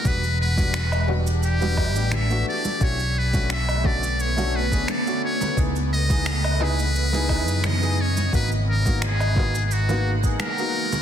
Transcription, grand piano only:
X:1
M:4/4
L:1/16
Q:"Swing 16ths" 1/4=87
K:Bmix
V:1 name="Grand piano"
[=G,B,=DF] z2 [G,B,DF] z2 [G,B,DF] z2 [G,B,DF] z [G,B,D=G]2 [A,B,DF]3 | [A,C=DF] z2 [A,CDF] z2 [A,CDF] z2 [A,CDF] z [A,CDG]2 [A,CDF]3 | [B,DEG] z2 [B,DEG] z2 [B,DEG] z2 [B,DEG] [B,DEG]3 [B,DEG] z2 | [^A,B,DF] z2 [A,B,DF] z2 [A,B,DF] z2 [A,B,DF] z [A,B,DG]2 [A,B,DF]3 |]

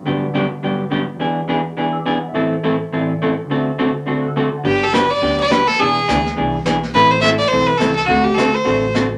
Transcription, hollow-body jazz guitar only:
X:1
M:4/4
L:1/8
Q:"Swing" 1/4=209
K:G
V:1 name="Hollow-body jazz guitar"
[G,,D,F,B,DG] z [G,,D,F,B,DG] z [G,,D,F,B,DG] z [G,,D,F,B,DG] z | [E,B,D^G] z [E,B,DG] z [E,B,DG] z [E,B,DG] z | [A,,E,A,CEA] z [A,,E,A,CEA] z [A,,E,A,CEA] z [A,,E,A,CEA] z | [D,A,CFA] z [D,A,CFA] z [D,A,CFA] z [D,A,CFA] z |
[D,F,B,DG] z [D,F,B,DG] z [D,F,B,DG] z [D,F,B,DG] z | [E,B,D^G] z [E,B,DG] z [E,B,DG] z [E,B,DG] z | [E,A,CEA] z [E,A,CEA] z [E,A,CEA] z [E,A,CEA] z | [D,A,CFA] z [D,A,CFA] z [D,A,CFA] z [D,A,CFA] z |]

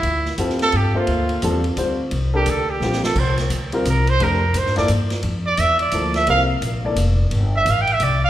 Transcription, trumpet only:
X:1
M:3/4
L:1/8
Q:"Swing" 1/4=173
K:Gdor
V:1 name="Trumpet"
E2 z A G F- | F2 z4 | z G A G2 A | c z3 B c |
B2 c d z2 | z d e d2 e | f z4 z | z e (3f g e d f |]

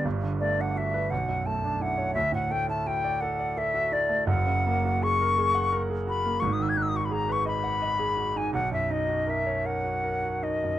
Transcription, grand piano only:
X:1
M:6/8
L:1/16
Q:3/8=57
K:D
V:1 name="Grand piano"
[G,,,G,,] D, A, D F B B,,, F,, A, D E c | D,, A,, A, E F d A d A F E A, | [K:F#mix] [F,,,F,,] C, A, F G A G f A G F A, | [G,,,G,,] D, D F G B d f d G F D |
B,,, F,, D F A c A F A F D F,, |]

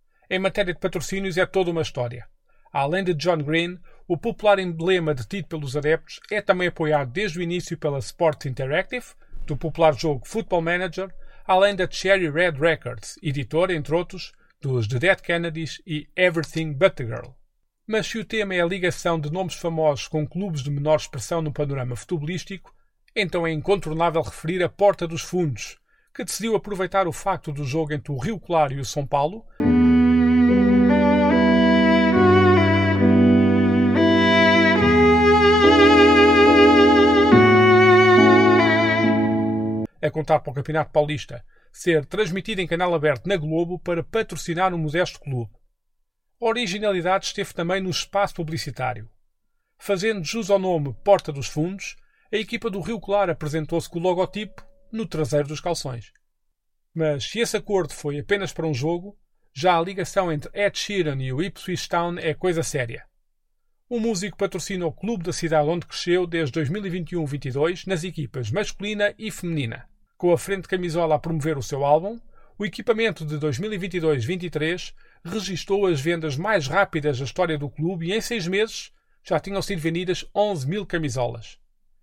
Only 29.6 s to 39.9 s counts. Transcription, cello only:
X:1
M:3/4
L:1/8
Q:1/4=71
K:Edor
V:1 name="Cello"
B,3 D E2 | F E B,2 E2 | ^G6 | F3 E z2 |]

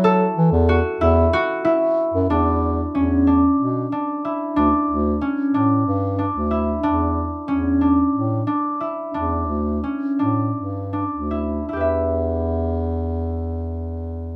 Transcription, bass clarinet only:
X:1
M:7/8
L:1/16
Q:1/4=93
K:Edor
V:1 name="Bass clarinet" clef=bass
F,2 E, E,,2 z E,,2 z4 z F,, | E,,4 E,,4 B,,2 z4 | D,, z D,,2 z2 A,,2 G,,3 D,,3 | E,,4 E,,4 A,,2 z4 |
E,,2 D,,2 z2 A,,2 G,,3 D,,3 | E,,12- E,,2 |]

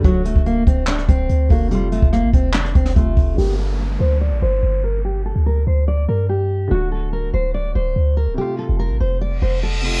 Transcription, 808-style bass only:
X:1
M:4/4
L:1/16
Q:1/4=144
K:Gm
V:1 name="808-style bass" clef=bass
D,,,3 D,,,3 D,,,4 D,,,2 D,,2 F,,,2- | F,,,3 F,,,2 A,,, F,,,4 F,,,2 F,,,2 F,,,2 | G,,,6 D,,3 B,,, G,,,2 G,,,4- | G,,,3 D,,3 D,,4 G,,6 |
D,,,6 D,,,4 D,,,2 D,,3 C,,, | z3 F,,,2 A,,, F,,,4 F,,,6 |]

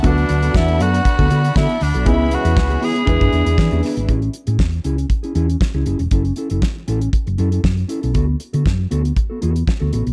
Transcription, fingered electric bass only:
X:1
M:4/4
L:1/16
Q:1/4=118
K:A
V:1 name="Fingered electric bass" clef=bass
D,,2 D,,2 E,,2 F,,2 z D,, D,2 D, z D,, B,,, | C,,3 E,, C,,2 z2 E,, F,, E,, E,, E, E,, z G,,, | A,,,2 z A,, E,,2 C,,2 z2 E,,2 z C,, F,,, E,,, | F,,,2 z F,,, z2 A,,,2 z F,,, F,,2 F,,2 z B,,, |
D,,2 z D, F,,2 D,,2 z2 E,,2 z D,, A,,, B,,, |]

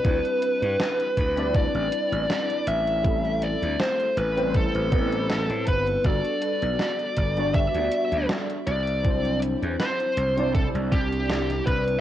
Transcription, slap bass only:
X:1
M:4/4
L:1/16
Q:"Swing 16ths" 1/4=80
K:Clyd
V:1 name="Slap bass" clef=bass
D,, z2 G,, z2 D,,3 A,,, z A,,, z2 A,,,2- | A,,,3 D,, z2 A,,,3 A,,, A,,,3 A,, G,,,2 | G,,, z2 B,,, z2 G,,,3 D,, z D,, z2 C,,2- | C,,3 E,, z2 C,,3 C,, C,,4 C,,2 |]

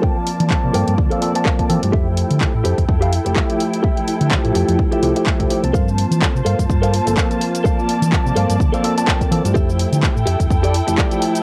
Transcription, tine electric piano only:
X:1
M:4/4
L:1/16
Q:"Swing 16ths" 1/4=126
K:Gdor
V:1 name="Tine electric piano"
[F,B,Ca]4 [F,B,Ca]4- [F,B,Ca] [F,B,CA] [F,B,CA] [F,B,Ca]3 [F,B,CA] [F,A,EG]- | [F,A,EG]4 [F,A,EG] z6 [F,A,EG] [F,E] [F,A,G]3- | [F,A,G]4 [F,A,EG]4- [F,A,EG] [F,A,EG] [F,A,EG] [F,A,EG]3 [F,A,EG] [F,B,Ca]- | [F,B,Ca]4 [F,B,CA] z6 [F,B,CA] A [F,B,Ca]3- |
[F,B,Ca]4 [F,B,Ca]4- [F,B,Ca] [F,B,CA] [F,B,CA] [F,B,Ca]3 [F,B,CA] [F,A,EG]- | [F,A,EG]4 [F,A,EG] z6 [F,A,EG] [F,A,EG] [F,A,EG]3 |]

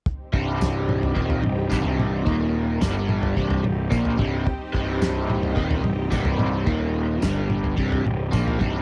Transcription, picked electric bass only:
X:1
M:4/4
L:1/8
Q:1/4=109
K:Cm
V:1 name="Picked electric bass" clef=bass
z C,,,3 E,,, C,,, C,,,2 | E,,,2 G,,,2 C,,, C,,, B,,, C,,, | z C,,,3 E,,, C,,, C,,,2 | E,,,2 G,,,2 C,,, C,,, B,,, C,,, |]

